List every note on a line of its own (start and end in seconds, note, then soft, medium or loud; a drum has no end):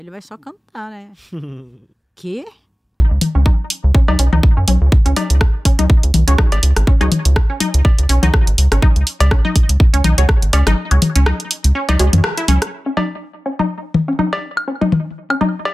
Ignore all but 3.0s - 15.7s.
3.11 3.18 C#2 loud
3.21 open hi-hat medium
3.21 mid tom medium
3.35 3.52 C#2 medium
3.35 3.38 C#4 medium
3.46 3.52 D#4 loud
3.46 kick loud
3.46 high tom soft
3.70 open hi-hat medium
3.84 3.92 C#2 medium
3.95 3.99 C#4 medium
3.95 kick loud
4.08 4.16 C#2 medium
4.08 4.13 D#4 loud
4.08 high tom soft
4.08 cowbell medium
4.19 4.29 B1 medium
4.19 4.21 C#4 medium
4.19 open hi-hat medium
4.32 4.40 C#2 medium
4.32 4.35 D#4 loud
4.32 mid tom medium
4.43 kick loud
4.57 4.65 F#2 medium
4.57 4.59 C#4 medium
4.68 4.78 B1 medium
4.68 4.74 C#4 medium
4.68 open hi-hat medium
4.68 high tom soft
4.81 4.89 C#2 loud
4.92 kick loud
5.05 5.13 C#2 loud
5.05 5.09 C#4 medium
5.05 closed hi-hat soft
5.16 5.23 D#4 loud
5.16 open hi-hat medium
5.16 high tom soft
5.16 cowbell medium
5.30 5.47 C#2 medium
5.30 closed hi-hat soft
5.41 kick loud
5.41 cross-stick medium
5.65 5.69 C#4 medium
5.65 kick medium
5.65 open hi-hat medium
5.79 5.87 C#2 medium
5.79 5.84 D#4 loud
5.79 closed hi-hat soft
5.79 high tom soft
5.90 kick loud
6.03 6.11 C#2 medium
6.03 closed hi-hat soft
6.14 6.24 B1 medium
6.14 open hi-hat medium
6.14 mid tom medium
6.27 6.35 C#2 medium
6.27 6.31 C#4 medium
6.27 6.34 F#4 medium
6.27 6.34 G#4 medium
6.27 6.34 C#5 loud
6.27 closed hi-hat soft
6.38 6.44 D#4 medium
6.38 kick loud
6.38 cross-stick medium
6.38 high tom soft
6.52 6.60 G#1 medium
6.52 closed hi-hat soft
6.52 cowbell medium
6.63 6.73 C#2 medium
6.63 open hi-hat medium
6.76 6.84 G#1 medium
6.76 cross-stick medium
6.76 closed hi-hat medium
6.87 6.91 C#4 medium
6.87 kick loud
7.01 7.09 C#2 loud
7.01 7.06 D#4 loud
7.01 7.07 F#4 loud
7.01 7.07 G#4 medium
7.01 7.07 C#5 loud
7.01 closed hi-hat soft
7.01 high tom soft
7.12 open hi-hat medium
7.12 mid tom medium
7.25 7.42 C#2 medium
7.25 closed hi-hat medium
7.36 kick loud
7.36 cross-stick medium
7.50 7.53 C#4 medium
7.60 7.66 D#4 loud
7.60 open hi-hat medium
7.60 high tom soft
7.74 7.82 C#2 medium
7.74 closed hi-hat medium
7.85 kick loud
7.85 cowbell medium
7.98 8.06 C#2 medium
7.98 closed hi-hat soft
8.09 8.19 B1 medium
8.09 8.13 C#4 medium
8.09 open hi-hat medium
8.23 8.31 C#2 medium
8.23 8.28 D#4 loud
8.23 8.29 F#4 medium
8.23 8.29 G#4 medium
8.23 8.29 C#5 loud
8.23 closed hi-hat medium
8.23 mid tom medium
8.23 high tom soft
8.34 kick loud
8.34 cross-stick medium
8.47 8.55 G#1 medium
8.47 closed hi-hat soft
8.58 8.68 C#2 medium
8.58 open hi-hat medium
8.71 8.79 G#1 medium
8.71 8.75 C#4 medium
8.71 cross-stick medium
8.71 closed hi-hat medium
8.82 8.88 D#4 loud
8.82 kick loud
8.82 high tom soft
8.96 9.04 C#2 loud
8.96 closed hi-hat soft
9.07 open hi-hat medium
9.20 9.37 C#2 medium
9.20 closed hi-hat soft
9.20 cowbell medium
9.31 9.35 C#4 medium
9.31 kick loud
9.31 cross-stick medium
9.45 9.49 D#4 loud
9.45 high tom soft
9.56 kick medium
9.56 open hi-hat medium
9.69 9.77 C#2 medium
9.69 closed hi-hat medium
9.80 kick loud
9.93 10.01 C#2 medium
9.93 9.97 C#4 medium
9.93 closed hi-hat soft
10.04 10.14 B1 medium
10.04 10.10 D#4 loud
10.04 open hi-hat medium
10.04 mid tom medium
10.04 high tom soft
10.18 10.26 C#2 medium
10.18 10.24 F#4 medium
10.18 10.24 G#4 medium
10.18 10.24 C#5 loud
10.18 closed hi-hat medium
10.29 kick loud
10.29 cross-stick medium
10.42 10.50 G#1 loud
10.42 closed hi-hat soft
10.53 10.63 C#2 medium
10.53 10.57 C#4 medium
10.53 open hi-hat medium
10.53 cowbell medium
10.66 10.74 G#1 medium
10.66 10.72 D#4 loud
10.66 cross-stick medium
10.66 closed hi-hat medium
10.66 high tom soft
10.91 10.99 C#2 loud
10.91 10.97 F#4 loud
10.91 10.97 G#4 medium
10.91 10.97 C#5 loud
10.91 closed hi-hat soft
11.02 open hi-hat medium
11.02 mid tom medium
11.16 11.32 C#2 medium
11.16 11.19 C#4 medium
11.16 closed hi-hat medium
11.26 11.32 D#4 loud
11.26 cross-stick medium
11.26 high tom soft
11.40 closed hi-hat soft
11.51 open hi-hat medium
11.64 11.72 C#2 medium
11.64 closed hi-hat medium
11.75 11.79 C#4 medium
11.89 11.96 C#2 medium
11.89 11.93 D#4 loud
11.89 closed hi-hat soft
11.89 high tom soft
11.89 cowbell medium
11.99 12.09 C#2 medium
11.99 12.06 G#3 medium
11.99 12.07 F#4 loud
11.99 12.07 G#4 medium
11.99 12.07 C#5 loud
11.99 open hi-hat medium
12.13 12.21 F#2 loud
12.13 closed hi-hat medium
12.13 mid tom medium
12.24 cross-stick medium
12.38 12.41 E4 loud
12.38 closed hi-hat soft
12.48 12.58 C#2 loud
12.48 12.52 C#4 loud
12.48 open hi-hat medium
12.48 high tom soft
12.62 cross-stick medium
12.62 closed hi-hat medium
12.86 12.89 C#4 medium
12.97 13.03 D#4 medium
12.97 high tom soft
12.97 cowbell medium
13.46 13.50 C#4 medium
13.59 13.64 D#4 medium
13.59 high tom soft
13.94 mid tom medium
14.08 14.11 C#4 medium
14.19 14.25 D#4 loud
14.19 high tom soft
14.33 cowbell medium
14.57 high woodblock medium
14.68 14.72 C#4 medium
14.81 14.86 D#4 loud
14.81 high tom soft
14.92 mid tom medium
15.30 15.33 C#4 medium
15.30 high woodblock medium
15.41 15.47 D#4 loud
15.41 high tom soft
15.65 cowbell medium